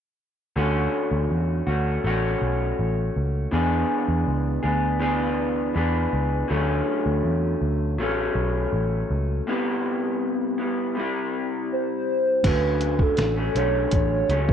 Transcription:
0.56 picked electric bass D2, clean electric guitar D3 A3 C#4 F#4
1.11 picked electric bass D2
1.31 picked electric bass E2
1.67 picked electric bass D2, clean electric guitar A3 C#4 F#4
2.04 picked electric bass A1, clean electric guitar A3 C#4 F#4
2.42 picked electric bass B1
2.79 picked electric bass A1
3.16 picked electric bass C#2
3.51 picked electric bass E2, clean electric guitar E3 B3 D4 G#4
4.08 picked electric bass E2
4.27 picked electric bass C#2
4.63 picked electric bass D2, clean electric guitar B3 D4 G#4
5.00 clean electric guitar E3 B3 D4 G#4
5.74 picked electric bass E2, clean electric guitar E3 B3 D4 G#4
6.13 picked electric bass C#2
6.48 picked electric bass D2, clean electric guitar D3 F#3 A3 C#4
7.06 picked electric bass D2
7.24 picked electric bass E2
7.61 picked electric bass D2
7.98 picked electric bass A1, clean electric guitar F#3 A3 C#4
8.35 picked electric bass B1
8.73 picked electric bass A1
9.10 picked electric bass C#2
9.47 clean electric guitar C3 G3 B3 E4
10.58 clean electric guitar G3 B3 E4
10.95 clean electric guitar C3 G3
11.00 clean electric guitar E4
11.72 soft synth lead C5
12.44 picked electric bass D2, clean electric guitar D3 F#3 A3 C#4, soft synth lead B4, kick, closed hi-hat, crash
12.81 closed hi-hat
12.99 soft synth lead A4, kick
13.17 picked electric bass A1, snare, closed hi-hat
13.36 clean electric guitar F#3 A3 C#4
13.54 picked electric bass B1, clean electric guitar D3 F#3 A3 C#4, soft synth lead C#5, closed hi-hat
13.91 picked electric bass A1, soft synth lead C#5, kick, closed hi-hat
14.29 picked electric bass C#2, clean electric guitar F#3 A3 C#4, closed hi-hat
14.49 kick

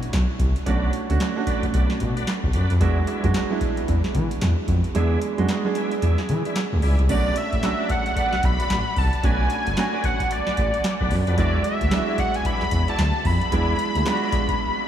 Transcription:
Already playing: grand piano A3 C#4 D4 E4 F#4
0.03 closed hi-hat
0.13 analog synth bass B1, snare, clap, closed hi-hat
0.39 analog synth bass C2, kick, closed hi-hat
0.56 closed hi-hat
0.66 analog synth bass B1, grand piano A3 C#4 D4 F#4, tonewheel organ D4 F#4 A4 B4, kick, closed hi-hat
0.93 closed hi-hat
1.09 analog synth bass D2, grand piano A3 C#4 D4 F#4, closed hi-hat
1.20 snare, clap, closed hi-hat
1.36 grand piano A3 C#4 D4 F#4
1.47 tonewheel organ D4 F#4 A4 B4, kick, closed hi-hat
1.63 kick, closed hi-hat
1.73 analog synth bass B1, tonewheel organ D4 F#4 A4 B4, closed hi-hat
1.90 snare
2.00 analog synth bass B2, kick, closed hi-hat
2.16 tonewheel organ D4 F#4 A4 B4, closed hi-hat
2.27 snare, clap, closed hi-hat
2.44 analog synth bass B1, kick
2.53 analog synth bass F#2, tonewheel organ D4 F#4 A4 B4, closed hi-hat
2.70 analog synth bass F2, closed hi-hat
2.80 analog synth bass E2, grand piano G#3 B3 D4 F#4, tonewheel organ D4 E4 G#4 B4, kick, closed hi-hat
3.07 tonewheel organ D4 E4 G#4 B4, closed hi-hat
3.23 analog synth bass F#2, grand piano G#3 B3 D4 F#4, kick, closed hi-hat
3.34 snare, clap, closed hi-hat
3.50 grand piano G#3 B3 D4 E4
3.61 kick, closed hi-hat
3.77 closed hi-hat
3.88 analog synth bass E2, kick, closed hi-hat
4.04 snare
4.15 analog synth bass E3, kick, closed hi-hat
4.31 closed hi-hat
4.41 analog synth bass E2, snare, clap, closed hi-hat
4.68 analog synth bass F2, kick, closed hi-hat
4.84 closed hi-hat
4.95 analog synth bass E2, grand piano G#3 B3 D4 G#4, tonewheel organ D4 E4 G#4 B4, closed hi-hat
5.22 closed hi-hat
5.38 analog synth bass F#2, grand piano G#3 B3 D4 F#4, closed hi-hat
5.48 snare, clap, closed hi-hat
5.65 grand piano G#3 B3 D4 G#4
5.75 tonewheel organ D4 E4 G#4 B4, closed hi-hat
5.92 closed hi-hat
6.02 analog synth bass E2, tonewheel organ D4 E4 G#4 B4, closed hi-hat
6.18 snare
6.29 analog synth bass E3, closed hi-hat
6.45 tonewheel organ D4 E4 G#4 B4, closed hi-hat
6.56 snare, clap, closed hi-hat
6.72 analog synth bass D2
6.82 analog synth bass C#2, tonewheel organ D4 E4 G#4 B4, open hi-hat
6.99 analog synth bass C2, closed hi-hat
7.09 analog synth bass B1, grand piano A3 C#4 D4 F#4, tonewheel organ D4 F#4 A4 B4, analog synth lead D5, kick, closed hi-hat, crash
7.36 analog synth lead E5, closed hi-hat
7.53 analog synth bass A1, kick, closed hi-hat
7.62 grand piano A3 C#4 D4 F#4, snare, clap, closed hi-hat
7.79 tonewheel organ D4 F#4 A4 B4
7.89 analog synth lead F#5, kick, closed hi-hat
8.06 closed hi-hat
8.16 tonewheel organ D4 F#4 A4 B4, kick, closed hi-hat
8.33 analog synth bass B1, snare
8.43 analog synth bass B1, analog synth lead B5, kick, closed hi-hat
8.59 tonewheel organ D4 F#4 A4 B4, closed hi-hat
8.70 analog synth bass A1, snare, clap, closed hi-hat
8.97 analog synth bass C2, analog synth lead A5, kick, open hi-hat
9.13 closed hi-hat
9.23 analog synth bass B1, grand piano A3 C#4 D4 F#4, tonewheel organ D4 F#4 A4 B4, analog synth lead G#5, kick, closed hi-hat
9.50 closed hi-hat
9.67 analog synth bass F#1, closed hi-hat
9.77 grand piano A3 C#4 D4 F#4, snare, clap, closed hi-hat
9.93 tonewheel organ D4 F#4 A4 B4
10.04 analog synth lead F#5, kick, closed hi-hat
10.20 kick, closed hi-hat
10.31 analog synth lead D5, closed hi-hat
10.47 analog synth bass A1, tonewheel organ D4 F#4 A4 B4, snare
10.57 analog synth bass A1, kick, closed hi-hat
10.74 closed hi-hat
10.84 snare, clap, closed hi-hat
11.00 analog synth bass B1, tonewheel organ D4 F#4 A4 B4, kick
11.11 analog synth bass F#2, open hi-hat
11.27 analog synth bass F2, tonewheel organ D4 F#4 A4 B4, closed hi-hat
11.37 analog synth bass E2, grand piano G#3 B3 D4 F#4, tonewheel organ D4 E4 G#4 B4, analog synth lead D5, kick, closed hi-hat
11.64 analog synth lead E5, closed hi-hat
11.81 analog synth bass D2, kick, closed hi-hat
11.91 grand piano G#3 B3 D4 E4, snare, clap, closed hi-hat
11.98 grand piano F#4
12.07 tonewheel organ D4 E4 G#4 B4
12.18 analog synth lead F#5, kick, closed hi-hat
12.34 analog synth lead G#5, closed hi-hat
12.45 tonewheel organ D4 E4 G#4 B4, analog synth lead B5, kick, closed hi-hat
12.61 analog synth bass E2, snare
12.71 analog synth bass E2, kick, closed hi-hat
12.88 tonewheel organ D4 E4 G#4 B4, analog synth lead A5, closed hi-hat
12.99 analog synth bass D2, snare, clap, closed hi-hat
13.25 analog synth bass F2, analog synth lead B5, kick, open hi-hat
13.41 closed hi-hat
13.52 analog synth bass E2, grand piano G#3 B3 D4 E4, tonewheel organ D4 E4 G#4 B4, kick, closed hi-hat
13.79 closed hi-hat
13.95 analog synth bass D2, closed hi-hat
14.05 grand piano G#3 B3 D4 F4, snare, clap, closed hi-hat
14.13 grand piano F#4
14.22 tonewheel organ D4 E4 G#4 B4
14.32 kick, closed hi-hat
14.49 kick, closed hi-hat

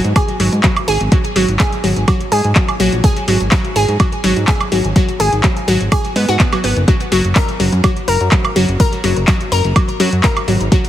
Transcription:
0.04 analog synth bass G#2, closed hi-hat
0.16 synth pluck G#4, kick, closed hi-hat, high woodblock
0.28 closed hi-hat
0.40 analog synth bass G#1, synth pluck F#3, open hi-hat
0.52 analog synth bass G#2, closed hi-hat
0.63 synth pluck F#3, kick, clap, closed hi-hat
0.76 closed hi-hat, high woodblock
0.88 analog synth bass G#1, synth pluck G#4, open hi-hat
1.00 analog synth bass G#1, closed hi-hat
1.12 synth pluck F#3, kick, closed hi-hat
1.24 closed hi-hat
1.36 analog synth bass G#1, synth pluck F#3, open hi-hat
1.48 analog synth bass G#1, closed hi-hat
1.59 synth pluck G#4, kick, clap, closed hi-hat
1.72 closed hi-hat
1.84 analog synth bass G#1, synth pluck F#3, open hi-hat
1.96 analog synth bass G#1, closed hi-hat
2.08 synth pluck F#3, kick, closed hi-hat, high woodblock
2.20 closed hi-hat
2.32 analog synth bass G#2, synth pluck G#4, open hi-hat
2.44 analog synth bass G#2, closed hi-hat
2.55 synth pluck F#3, kick, clap, closed hi-hat
2.68 closed hi-hat, high woodblock
2.80 analog synth bass A#1, synth pluck F#3, open hi-hat
2.92 analog synth bass A#1, closed hi-hat
3.04 synth pluck G#4, kick, closed hi-hat
3.16 closed hi-hat
3.28 analog synth bass G#1, synth pluck F#3, open hi-hat
3.40 analog synth bass G#1, closed hi-hat
3.51 synth pluck F#3, kick, clap, closed hi-hat
3.65 closed hi-hat
3.76 analog synth bass G#1, synth pluck G#4, open hi-hat
3.88 analog synth bass G#2, closed hi-hat
4.00 synth pluck F#3, kick, closed hi-hat, high woodblock
4.12 closed hi-hat
4.24 analog synth bass G#1, synth pluck F#3, open hi-hat
4.37 analog synth bass G#2, closed hi-hat
4.47 synth pluck G#4, kick, clap, closed hi-hat
4.61 closed hi-hat, high woodblock
4.72 analog synth bass G#1, synth pluck F#3, open hi-hat
4.85 analog synth bass G#1, closed hi-hat
4.96 synth pluck F#3, kick, closed hi-hat
5.09 closed hi-hat
5.20 analog synth bass G#1, synth pluck G#4, open hi-hat
5.33 analog synth bass G#1, closed hi-hat
5.43 synth pluck F#3, kick, clap, closed hi-hat
5.57 closed hi-hat
5.68 analog synth bass G#1, synth pluck F#3, open hi-hat
5.80 analog synth bass G#1, closed hi-hat
5.92 synth pluck G#4, kick, closed hi-hat, high woodblock
6.05 closed hi-hat
6.16 analog synth bass G#2, synth pluck B3, open hi-hat
6.28 analog synth bass G#2, synth pluck F#4, closed hi-hat
6.39 synth pluck B3, kick, clap, closed hi-hat
6.52 synth pluck F#3, closed hi-hat, high woodblock
6.64 analog synth bass G#1, synth pluck B3, open hi-hat
6.77 analog synth bass F#1, closed hi-hat
6.88 synth pluck F#3, kick, closed hi-hat
7.00 closed hi-hat
7.12 analog synth bass F#1, synth pluck F#3, open hi-hat
7.24 analog synth bass F#1, closed hi-hat
7.35 synth pluck A#4, kick, clap, closed hi-hat
7.49 closed hi-hat
7.60 analog synth bass F#1, synth pluck F#3, open hi-hat
7.72 analog synth bass F#2, closed hi-hat
7.84 synth pluck F#3, kick, closed hi-hat, high woodblock
7.97 closed hi-hat
8.08 analog synth bass F#1, synth pluck A#4, open hi-hat
8.21 analog synth bass F#2, closed hi-hat
8.32 synth pluck F#3, kick, clap, closed hi-hat
8.45 closed hi-hat, high woodblock
8.56 analog synth bass F#1, synth pluck F#3, open hi-hat
8.69 analog synth bass F#1, closed hi-hat
8.80 synth pluck A#4, kick, closed hi-hat
8.93 closed hi-hat
9.04 analog synth bass F#1, synth pluck F#3, open hi-hat
9.16 analog synth bass F#1, closed hi-hat
9.27 synth pluck F#3, kick, clap, closed hi-hat
9.41 closed hi-hat
9.52 analog synth bass F#1, synth pluck A#4, open hi-hat
9.65 analog synth bass F#1, closed hi-hat
9.76 synth pluck F#3, kick, closed hi-hat, high woodblock
9.89 closed hi-hat
10.00 analog synth bass F#2, synth pluck F#3, open hi-hat
10.13 analog synth bass F#2, closed hi-hat
10.23 synth pluck A#4, kick, clap, closed hi-hat
10.37 closed hi-hat, high woodblock
10.48 analog synth bass G#1, synth pluck F#3, open hi-hat
10.61 analog synth bass G#1, closed hi-hat
10.72 synth pluck F#3, kick, closed hi-hat
10.85 closed hi-hat

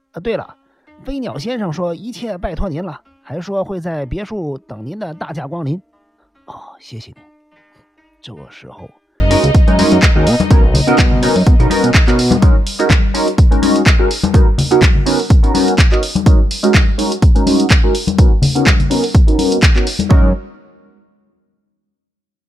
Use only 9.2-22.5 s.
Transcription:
Already playing: analog synth bass F#1, string section D#4 D#5
9.30 analog polysynth G#3 C#4 D#4 F#4 A#4, open hi-hat
9.43 analog synth bass C#2, closed hi-hat, tambourine
9.54 analog synth bass F#2, kick, closed hi-hat, tambourine
9.67 analog synth bass F#2, analog polysynth G#3 C#4 D#4 F#4 A#4, closed hi-hat, tambourine
9.78 analog polysynth G#3 C#4 D#4 F#4 A#4, open hi-hat, high conga
9.92 analog synth bass F#2, closed hi-hat, tambourine
10.02 kick, clap, closed hi-hat, tambourine
10.15 analog synth bass D#2, analog polysynth G#3 C#4 D#4 F#4 A#4, tambourine
10.27 analog synth bass B2, open hi-hat
10.39 closed hi-hat, tambourine, high conga
10.50 analog synth bass B1, analog polysynth B3 C#4 D#4 F#4 A#4, kick, closed hi-hat
10.63 tambourine
10.74 open hi-hat, low conga
10.87 analog synth bass B2, analog polysynth B3 C#4 D#4 F#4 A#4, closed hi-hat, tambourine
10.98 analog synth bass B2, kick, clap, closed hi-hat, tambourine, high conga
11.11 tambourine, low conga
11.22 analog polysynth B3 C#4 D#4 F#4 A#4, open hi-hat
11.36 analog synth bass F#2, open hi-hat, tambourine
11.46 analog synth bass B2, kick, closed hi-hat, tambourine
11.59 analog synth bass B1, analog polysynth B3 C#4 D#4 F#4 A#4, closed hi-hat, tambourine
11.70 analog polysynth B3 C#4 D#4 F#4 A#4, open hi-hat, high conga
11.83 analog synth bass B2, closed hi-hat, tambourine
11.94 kick, clap, closed hi-hat
12.07 analog synth bass B2, analog polysynth B3 C#4 D#4 F#4 A#4, clap, closed hi-hat
12.19 open hi-hat
12.31 closed hi-hat, tambourine, high conga
12.42 analog polysynth G#3 C#4 D#4 F#4 A#4, kick, closed hi-hat, tambourine
12.55 tambourine
12.67 open hi-hat
12.79 analog polysynth G#3 C#4 D#4 F#4 A#4, closed hi-hat, tambourine
12.90 kick, clap, closed hi-hat, tambourine, high conga
13.04 tambourine
13.14 analog polysynth G#3 C#4 D#4 F#4 A#4, open hi-hat
13.27 closed hi-hat, tambourine
13.38 kick, closed hi-hat
13.51 analog polysynth G#3 C#4 D#4 F#4 A#4, closed hi-hat, tambourine
13.62 analog polysynth G#3 C#4 D#4 F#4 A#4, open hi-hat, high conga
13.76 closed hi-hat, tambourine
13.86 kick, clap, closed hi-hat
13.99 analog polysynth G#3 C#4 D#4 F#4 A#4
14.11 open hi-hat
14.23 closed hi-hat, tambourine, high conga
14.33 analog polysynth B3 C#4 D#4 F#4 A#4, kick, closed hi-hat, tambourine
14.47 tambourine
14.58 open hi-hat, low conga
14.71 analog polysynth B3 C#4 D#4 F#4 A#4, closed hi-hat, tambourine
14.82 kick, clap, closed hi-hat, tambourine, high conga
14.95 tambourine, low conga
15.06 analog polysynth B3 C#4 D#4 F#4 A#4, open hi-hat
15.19 open hi-hat, tambourine
15.30 kick, closed hi-hat
15.43 analog polysynth B3 C#4 D#4 F#4 A#4, closed hi-hat
15.54 analog polysynth B3 C#4 D#4 F#4 A#4, open hi-hat, high conga
15.67 closed hi-hat, tambourine
15.78 kick, clap, closed hi-hat
15.91 analog polysynth B3 C#4 D#4 F#4 A#4, clap, tambourine
16.03 open hi-hat
16.15 closed hi-hat, tambourine, high conga
16.26 analog polysynth G#3 C#4 D#4 F#4 A#4, kick, closed hi-hat
16.39 tambourine
16.51 open hi-hat
16.63 analog polysynth G#3 C#4 D#4 F#4 A#4, closed hi-hat
16.74 kick, clap, closed hi-hat, tambourine, high conga
16.88 tambourine
16.98 analog polysynth G#3 C#4 D#4 F#4 A#4, open hi-hat
17.11 closed hi-hat, tambourine
17.22 kick, closed hi-hat, tambourine
17.35 analog polysynth G#3 C#4 D#4 F#4 A#4, closed hi-hat
17.46 analog polysynth G#3 C#4 D#4 F#4 A#4, open hi-hat, high conga
17.60 closed hi-hat, tambourine
17.70 kick, clap, closed hi-hat
17.83 analog polysynth G#3 C#4 D#4 F#4 A#4
17.95 open hi-hat
18.07 closed hi-hat, tambourine, high conga
18.18 analog polysynth B3 C#4 D#4 F#4 A#4, kick, closed hi-hat
18.32 tambourine
18.42 open hi-hat, low conga
18.55 analog polysynth B3 C#4 D#4 F#4 A#4, closed hi-hat, tambourine
18.67 kick, clap, closed hi-hat, tambourine, high conga
18.79 closed hi-hat, tambourine, low conga
18.90 analog polysynth B3 C#4 D#4 F#4 A#4, open hi-hat
19.03 open hi-hat, tambourine
19.15 kick, closed hi-hat
19.27 analog polysynth B3 C#4 D#4 F#4 A#4, closed hi-hat
19.38 analog polysynth B3 C#4 D#4 F#4 A#4, open hi-hat, high conga
19.52 closed hi-hat, tambourine
19.63 kick, clap, closed hi-hat
19.75 analog polysynth B3 C#4 D#4 F#4 A#4, clap
19.87 open hi-hat
19.99 closed hi-hat, tambourine, high conga
20.09 analog synth bass F#2, analog polysynth G#3 C#4 D#4 F#4 A#4, kick

